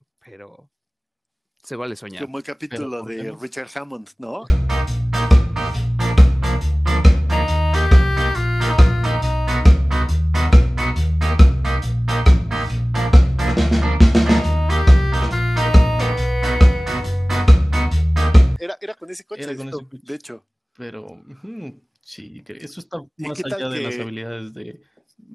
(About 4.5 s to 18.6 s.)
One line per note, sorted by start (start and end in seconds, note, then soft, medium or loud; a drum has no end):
4.50 4.81 C2 medium
4.69 4.79 A#3 medium
4.69 4.80 D#4 medium
4.69 4.80 G4 medium
4.69 closed hi-hat medium
4.87 5.24 A#1 loud
4.87 closed hi-hat medium
5.13 5.23 A#3 medium
5.13 5.23 D#4 loud
5.13 5.23 G4 loud
5.13 closed hi-hat loud
5.30 5.68 A1 medium
5.30 kick loud
5.30 cross-stick loud
5.30 closed hi-hat medium
5.56 5.66 A#3 medium
5.56 5.66 D#4 medium
5.56 5.67 G4 medium
5.56 open hi-hat medium
5.74 6.11 A#1 medium
5.74 closed hi-hat medium
5.99 6.09 F3 medium
5.99 6.10 A#3 medium
5.99 6.10 D4 medium
5.99 closed hi-hat medium
6.17 6.55 C2 medium
6.17 kick loud
6.17 cross-stick loud
6.17 closed hi-hat medium
6.43 6.53 F3 medium
6.43 6.53 A#3 medium
6.43 6.53 D4 medium
6.43 closed hi-hat medium
6.61 6.98 D2 loud
6.61 closed hi-hat medium
6.86 6.96 F3 medium
6.86 6.97 A#3 medium
6.86 6.97 D4 medium
6.86 closed hi-hat medium
7.04 7.42 D2 medium
7.04 kick loud
7.04 cross-stick loud
7.04 closed hi-hat medium
7.30 7.40 F3 medium
7.30 7.40 A#3 medium
7.30 7.40 D4 medium
7.30 7.76 D#4 medium
7.30 closed hi-hat medium
7.48 7.85 D#2 loud
7.48 closed hi-hat medium
7.73 7.83 A#3 medium
7.73 7.84 D#4 medium
7.73 7.84 G4 medium
7.73 8.37 G4 loud
7.73 closed hi-hat medium
7.91 8.28 C2 medium
7.91 kick loud
7.91 cross-stick loud
7.91 closed hi-hat medium
8.17 8.27 A#3 medium
8.17 8.27 D#4 medium
8.17 8.27 G4 medium
8.17 closed hi-hat medium
8.35 8.72 A#1 loud
8.35 8.72 F4 loud
8.35 closed hi-hat medium
8.60 8.70 A#3 medium
8.60 8.71 D#4 medium
8.60 8.71 G4 loud
8.60 closed hi-hat loud
8.70 8.80 D#4 medium
8.78 9.16 A#1 medium
8.78 9.07 F4 medium
8.78 kick loud
8.78 cross-stick loud
8.78 closed hi-hat medium
9.04 9.14 A#3 medium
9.04 9.14 D#4 medium
9.04 9.23 D#4 medium
9.04 9.14 G4 loud
9.04 closed hi-hat medium
9.22 9.59 B1 loud
9.22 9.63 D#4 medium
9.22 closed hi-hat medium
9.48 9.57 B3 medium
9.48 9.58 D#4 medium
9.48 9.58 F#4 medium
9.48 closed hi-hat medium
9.65 10.02 C#2 medium
9.65 kick loud
9.65 cross-stick loud
9.65 closed hi-hat medium
9.91 10.01 B3 medium
9.91 10.01 D#4 medium
9.91 10.01 F#4 loud
9.91 closed hi-hat medium
10.09 10.46 D#2 medium
10.09 closed hi-hat medium
10.34 10.44 B3 medium
10.34 10.45 D#4 medium
10.34 10.45 F#4 loud
10.34 closed hi-hat loud
10.52 10.90 B1 medium
10.52 kick loud
10.52 cross-stick loud
10.52 closed hi-hat medium
10.77 10.88 B3 medium
10.77 10.88 D#4 medium
10.77 10.88 F#4 medium
10.77 closed hi-hat medium
10.96 11.33 D#2 medium
10.96 closed hi-hat medium
11.21 11.31 A#3 medium
11.21 11.31 D#4 medium
11.21 11.32 G4 loud
11.21 closed hi-hat medium
11.39 11.76 C2 loud
11.39 kick loud
11.39 cross-stick loud
11.39 closed hi-hat medium
11.65 11.75 A#3 medium
11.65 11.75 D#4 medium
11.65 11.75 G4 medium
11.65 closed hi-hat medium
11.82 12.20 A#1 loud
11.82 closed hi-hat medium
12.08 12.18 A#3 loud
12.08 12.18 D#4 medium
12.08 12.19 G4 medium
12.08 closed hi-hat loud
12.26 12.64 A1 medium
12.26 kick loud
12.26 cross-stick loud
12.26 closed hi-hat medium
12.51 12.61 A#3 medium
12.51 12.62 D#4 medium
12.51 12.62 G4 medium
12.51 open hi-hat soft
12.70 13.07 A#1 loud
12.70 closed hi-hat medium
12.94 13.05 F3 medium
12.94 13.05 A#3 medium
12.94 13.05 D4 medium
12.94 closed hi-hat medium
13.13 13.50 C2 medium
13.13 kick loud
13.13 cross-stick loud
13.13 closed hi-hat medium
13.39 13.49 F3 medium
13.39 13.49 A#3 medium
13.39 13.49 D4 medium
13.39 closed hi-hat medium
13.48 cross-stick medium
13.57 13.94 D2 medium
13.57 snare medium
13.71 snare medium
13.82 13.92 F3 medium
13.82 13.92 A#3 loud
13.82 13.93 D4 medium
14.00 14.37 D2 medium
14.00 kick loud
14.00 snare medium
14.15 snare loud
14.26 14.36 F3 medium
14.26 14.36 A#3 medium
14.26 14.36 D4 medium
14.26 14.71 D#4 medium
14.26 snare medium
14.44 14.81 D#2 medium
14.44 closed hi-hat medium
14.69 14.79 A#3 medium
14.69 14.79 D#4 medium
14.69 15.13 G4 loud
14.69 14.80 G4 medium
14.69 closed hi-hat medium
14.87 15.24 C2 medium
14.87 kick loud
14.87 cross-stick loud
14.87 closed hi-hat medium
15.12 15.22 A#3 medium
15.12 15.23 D#4 medium
15.12 15.23 G4 medium
15.12 closed hi-hat medium
15.22 cross-stick medium
15.31 15.68 A#1 medium
15.31 15.59 F4 loud
15.31 closed hi-hat medium
15.56 15.66 A#3 medium
15.56 15.66 D#4 loud
15.56 16.02 D#4 loud
15.56 15.66 G4 loud
15.56 closed hi-hat loud
15.74 16.11 A#1 medium
15.74 kick loud
15.74 cross-stick loud
15.74 closed hi-hat medium
15.99 16.09 A#3 medium
15.99 17.30 B3 medium
15.99 16.10 D#4 medium
15.99 16.10 G4 medium
15.99 closed hi-hat medium
16.17 16.55 B1 loud
16.17 closed hi-hat medium
16.43 16.53 B3 medium
16.43 16.53 D#4 medium
16.43 16.53 F#4 medium
16.43 closed hi-hat medium
16.60 16.98 G#1 loud
16.60 kick loud
16.60 cross-stick loud
16.60 closed hi-hat medium
16.86 16.96 B3 medium
16.86 16.97 D#4 medium
16.86 16.97 F#4 medium
16.86 closed hi-hat medium
17.04 17.41 F#1 medium
17.04 closed hi-hat medium
17.30 17.40 B3 medium
17.30 17.40 D#4 medium
17.30 17.40 F#4 loud
17.30 closed hi-hat loud
17.48 17.85 D2 medium
17.48 kick loud
17.48 cross-stick loud
17.48 closed hi-hat medium
17.73 17.83 B3 medium
17.73 17.83 D#4 medium
17.73 17.83 F#4 medium
17.73 closed hi-hat medium
17.91 18.28 D#2 loud
17.91 closed hi-hat medium
18.16 18.26 A#3 medium
18.16 18.26 D#4 medium
18.16 18.27 G4 medium
18.16 closed hi-hat medium
18.34 18.56 C2 medium
18.34 kick loud
18.34 cross-stick loud
18.34 closed hi-hat medium